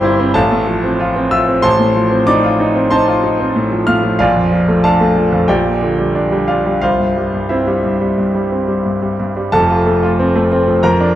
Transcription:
Already playing: G1 G2 G3 C4 E4 G4 A#4 C5 G5 A#5 C6
0.04 E4
0.20 C4
0.34 A1 A4 F5 A5
0.51 A2
0.67 F3
0.84 C4
1.00 F4
1.16 C4
1.31 F4 E5 E6
1.48 C4
1.62 A1 C5 A5 C6
1.79 A2
1.96 F3
2.11 C4
2.27 D#4 D5 D6
2.44 F4
2.60 D#4
2.76 C4
2.90 D#4 C5 A5 C6
3.08 F4
3.24 D#4
3.40 C4
3.56 A2
3.72 F3
3.87 A2 F5 F6
4.04 F3
4.19 A#1 F4 D5 F5
4.36 F2
4.52 F3
4.68 A3
4.84 D4 A4 F5 A5
5.01 A3
5.16 F3
5.32 F2
5.48 A#1 G4 D5 G5
5.66 A#2
5.82 D3
5.99 G3
6.15 D4
6.32 G3
6.48 D4 F4 F5
6.66 G3
6.82 C2 F4 C5 F5
7.00 G2
7.17 G3
7.33 G2
7.49 C4 E4 C5 E5
7.67 G3
7.84 G2
8.01 G3
8.18 G2
8.35 G3
8.51 C4
8.68 G3
8.85 G2
9.02 G3
9.20 G2
9.36 G3
9.52 F1 F2 A4 A5
9.70 F4
9.87 A3
10.03 F4
10.19 C4
10.36 A3
10.52 C4
10.68 F3
10.83 F2 A#4 A#5
11.00 D4

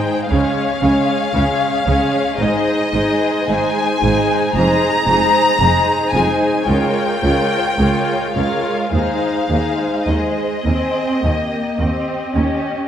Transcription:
Already playing: G#3 D#4 G#4 C5 G5
0.28 C#2 C#3 G#3 C#4 G#4 C#5 F5
0.81 C#2 C#3 G#3 C#4 G#4 C#5
1.34 C#2 C#3 G#3 C#4 G#4 C#5
1.86 C#2 C#3 G#3 C#4 G#4 C#5
2.37 G#1 G#2 G#3 D#4 G#4 C5 D#5
2.92 G#1 G#2 G#3 D#4 G#4 C5
3.48 G#1 G#2 G#3 D#4 G#4 C5 G#5
4.02 G#1 G#2 G#3 D#4 G#4 C5
4.54 F1 F2 G#3 D#4 G#4 C5 A#5
5.06 F1 F2 G#3 D#4 G#4 C5
5.60 F1 F2 G#3 D#4 G#4 C5
6.13 F1 F2 G#3 D#4 G#4 C5 G#5
6.67 C#2 G#3 F4 A#4 C#5 G5
7.21 C#2 G#3 F4 A#4 C#5
7.77 C#2 G#3 F4 A#4 C#5
8.35 C#2 G#3 F4 A#4 C#5 F5
8.92 D#2 G#3 D#4 G#4 C5 F5
9.49 D#2 G#3 D#4 G#4 C5
10.06 D#2 G#3 G#4 C5 D#5
10.65 D#2 C4 G#4 C5
11.23 D#2 A#3 G4 D#5
11.78 D#2 C4 G4 D#5
12.33 D#2 C#4 G4 D#5

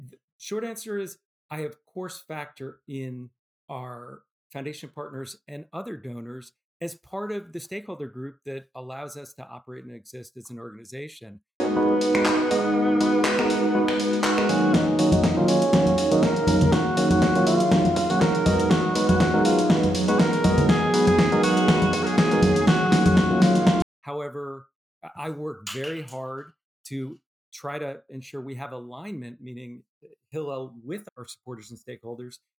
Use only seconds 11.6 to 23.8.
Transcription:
Already playing: G#3 D#4 F#4 G#4 B4 C#5 F#5
11.65 B3
11.76 G#3 B3 D#4 F#4 B4
12.01 open hi-hat
12.15 G#3 B3 D#4 F#4 B4, finger snap
12.26 clap
12.51 G#3 B3 D#4 F#4 D#5, open hi-hat
13.00 G#3 B3 D#4 F#4 B4, open hi-hat
13.25 clap
13.39 G#3 B3 D#4 F#4 A#4, finger snap
13.50 open hi-hat
13.75 G#3 B3 D#4 F#4 B4
13.88 finger snap
14.00 open hi-hat
14.13 open hi-hat
14.24 F#4, clap
14.38 G#3 B3 D#4 F#4 A#4, finger snap
14.49 D#3 F#3 A#3 C#4 G#4, open hi-hat
14.74 F#3 A#3 D#4 C#5, kick, snare, closed hi-hat
14.87 G#4
14.99 D#3 F#3 A#3 C#4 F#4, open hi-hat
15.09 D#4 F5, closed hi-hat, high conga
15.24 kick, snare, closed hi-hat
15.37 D#3 F#3 A#3 C#4 F4
15.48 C#4, open hi-hat
15.58 C#5
15.62 closed hi-hat
15.73 D#3 F#3 A#3 C#4 F#4, kick, snare, closed hi-hat
15.86 closed hi-hat, high conga
15.98 open hi-hat
16.11 D#3 F#3 A#3 C#4 D#4 F#4, closed hi-hat
16.23 A#4, kick, snare, closed hi-hat
16.36 closed hi-hat
16.47 D#3 F#3 A#3 C#4 A#4, open hi-hat, high conga
16.61 closed hi-hat, low conga
16.72 F#4, kick, snare, closed hi-hat
16.97 D#3 F#3 A#3 C#4 F#4, open hi-hat
17.10 F#4, closed hi-hat, high conga
17.22 kick, snare, closed hi-hat
17.35 D#3 F#3 A#3 C#4 F4, closed hi-hat
17.47 F4, open hi-hat
17.60 closed hi-hat
17.71 D#3 F#3 A#3 C#4 F#4, kick, snare, closed hi-hat
17.85 closed hi-hat, high conga
17.96 kick, open hi-hat
18.10 D#3 F#3 A#3 C#4 F#4, open hi-hat
18.21 A#4, kick, snare, closed hi-hat
18.35 closed hi-hat
18.46 G#3 B3 D#4 F#4 D#5, open hi-hat, high conga
18.59 closed hi-hat
18.71 B3 F#4 G#4 D#5, kick, snare, closed hi-hat
18.95 G#3 B3 D#4 F#4 B4, open hi-hat
19.09 F#4, closed hi-hat, high conga
19.20 kick, snare, closed hi-hat
19.34 G#3 B3 D#4 F#4 A#4
19.45 F4, open hi-hat
19.59 closed hi-hat
19.70 G#3 B3 D#4 F#4 B4, kick, snare, closed hi-hat
19.83 closed hi-hat, high conga
19.95 open hi-hat
20.08 G#3 B3 D#4 F#4 B4, closed hi-hat
20.19 A#4, kick, snare, closed hi-hat
20.33 closed hi-hat
20.44 G#3 B3 D#4 F#4 D#5, open hi-hat, high conga
20.58 closed hi-hat, low conga
20.69 G#4 F5, kick, snare, closed hi-hat
20.94 G#3 B3 D#4 F#4 B4, open hi-hat
21.07 G#4, closed hi-hat, high conga
21.19 kick, snare, closed hi-hat
21.32 G#3 B3 D#4 F#4 A#4, closed hi-hat
21.43 F#4, open hi-hat
21.57 closed hi-hat
21.68 G#3 B3 D#4 F#4 B4, kick, snare, closed hi-hat
21.82 closed hi-hat, high conga
21.93 kick, open hi-hat
22.03 G#4 A#4, open hi-hat
22.18 G#4, kick, snare, closed hi-hat
22.31 G#3 B3 D#4 F#4 A#4, closed hi-hat
22.42 D#3 F#3 A#3 C#4 G#4, open hi-hat, high conga
22.56 closed hi-hat
22.67 C#4 D#4 F#4 A#4 D#5, kick, snare, closed hi-hat
22.88 F5
22.92 D#3 F#3 A#3 C#4 F#4, snare, open hi-hat
23.06 F#4, closed hi-hat, high conga
23.17 kick, snare, closed hi-hat
23.31 D#3 F#3 A#3 C#4 F4
23.42 F4, snare, open hi-hat
23.55 closed hi-hat
23.67 kick, snare, closed hi-hat

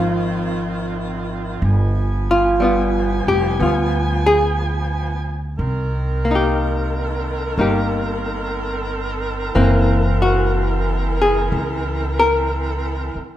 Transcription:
Already playing: G#1 D#3 F3 C4 D#4 F4
1.62 G1 F3 B3 G#5
2.31 F4
2.60 G3 B3 F4
3.27 F1 G4
3.60 D2 B3 F4
4.26 G#4
5.58 C2 D#3 C4 A#4
6.25 A#3
6.31 D#4
6.35 G4
7.58 G1 A#3 D#4 G4
9.52 F#1 E3 A#3 C4
10.22 F#4
11.22 G#4
11.52 C#2
12.19 A#4
13.16 muted upright bass stroke

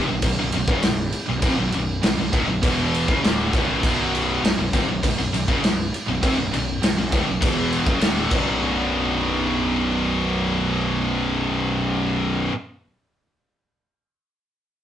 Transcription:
0.08 B0 B1 F#2
0.22 B0 B1 F#2, kick, crash
0.39 B0 B1 F#2
0.52 B0 B1 F#2, crash
0.67 F#1 F#2 C#3, kick
0.83 B0 B1 F#2, snare, crash
1.12 crash
1.26 B0 B1 F#2
1.42 F1 F2 C3, kick, crash
1.58 B0 B1 F#2
1.72 B0 B1 F#2, crash
2.03 B0 B1 F#2, snare, crash
2.17 B0 B1 F#2
2.32 D1 D2 A2, kick, crash
2.47 B0 B1 F#2
2.62 E1 E2 B2 E3, kick, crash
2.94 crash
3.08 F#1 F#2 C#3, kick
3.22 D1 D2 A2 D3, snare, crash
3.53 B0 B1 F#2 B2, kick, crash
3.83 B0 B1 F#2 B2, kick, crash
4.15 crash
4.43 B0 B1 F#2, snare, crash
4.58 B0 B1 F#2
4.73 F1 F2 C3, kick, crash
4.88 B0 B1 F#2
5.03 B0 B1 F#2, kick, crash
5.19 B0 B1 F#2
5.33 B0 B1 F#2, crash
5.48 F#1 F#2 C#3, kick
5.63 B0 B1 F#2, snare, crash
5.94 crash
6.08 B0 B1 F#2
6.23 F1 F2 C3, kick, crash
6.37 B0 B1 F#2
6.53 B0 B1 F#2, crash
6.83 B0 B1 F#2, snare, crash
6.97 B0 B1 F#2
7.12 D1 D2 A2, kick, crash
7.26 B0 B1 F#2
7.41 E1 E2 B2 E3, kick, crash
7.72 crash
7.86 F#1 F#2 C#3, kick
8.00 D1 D2 A2 D3, snare, crash
8.31 B0 B1 F#2 B2 F#3 D4, kick, crash

